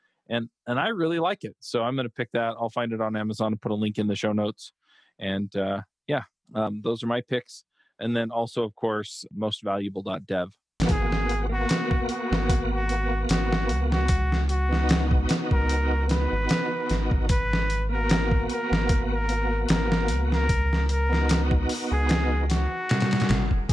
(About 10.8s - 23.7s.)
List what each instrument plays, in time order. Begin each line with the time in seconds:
Already playing: tonewheel organ A#3 B3 F#4
10.82 snare
10.89 sub bass G#1, muted trumpet G#4, kick, closed hi-hat
11.12 snare
11.29 closed hi-hat
11.49 tonewheel organ A#3 B3, muted trumpet F#4
11.54 tonewheel organ F#4
11.69 snare, closed hi-hat
11.91 kick
12.09 muted trumpet F#4, closed hi-hat
12.31 sub bass G#1, snare
12.49 kick, closed hi-hat
12.73 muted trumpet F#4
12.87 tonewheel organ A#3 B3, closed hi-hat
12.92 tonewheel organ F#4
13.29 sub bass G#1, muted trumpet F#4, snare, closed hi-hat
13.53 snare
13.69 sub bass C#2, closed hi-hat
13.92 muted trumpet F#4, snare
14.08 kick, closed hi-hat
14.32 snare
14.49 muted trumpet F#4, closed hi-hat
14.69 tonewheel organ B3 D#4, snare
14.74 tonewheel organ F#4
14.89 snare, closed hi-hat
15.11 kick
15.29 snare, closed hi-hat
15.51 sub bass C#2, muted trumpet A#4, kick
15.69 closed hi-hat
16.07 tonewheel organ B3 D#4, snare, closed hi-hat
16.11 tonewheel organ F#4, muted trumpet B4
16.32 sub bass G#1
16.49 snare, closed hi-hat
16.89 sub bass G#1, snare, closed hi-hat
17.11 kick
17.29 muted trumpet B4, kick, closed hi-hat
17.53 snare
17.70 closed hi-hat
17.89 tonewheel organ A#3 B3, muted trumpet A#4
17.94 tonewheel organ F#4
18.09 snare, closed hi-hat
18.31 kick
18.50 muted trumpet A#4, closed hi-hat
18.71 sub bass G#1, snare
18.89 kick, closed hi-hat
19.13 muted trumpet A#4
19.27 tonewheel organ A#3 B3, closed hi-hat
19.32 tonewheel organ F#4
19.69 sub bass G#1, muted trumpet A#4, snare, closed hi-hat
19.92 snare
20.08 sub bass C#2, closed hi-hat
20.32 muted trumpet A#4, snare
20.49 kick, closed hi-hat
20.73 snare
20.89 muted trumpet A#4, closed hi-hat
21.09 tonewheel organ B3 D#4, snare
21.14 tonewheel organ F#4
21.29 snare, closed hi-hat
21.51 kick
21.69 open hi-hat
21.91 sub bass C#2, muted trumpet G#4
22.09 snare, closed hi-hat
22.50 muted trumpet F#4, snare, closed hi-hat
22.89 snare, closed hi-hat
23.00 snare, closed hi-hat
23.11 snare, closed hi-hat
23.20 snare, closed hi-hat
23.29 sub bass G#1, snare, closed hi-hat
23.51 kick
23.69 kick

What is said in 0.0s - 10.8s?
and and I really like it. So I'm going to pick that. I'll find it on Amazon and put a link in the show notes. And uh, yeah, um, those are my picks. And then also, of course, mostvaluable.dev.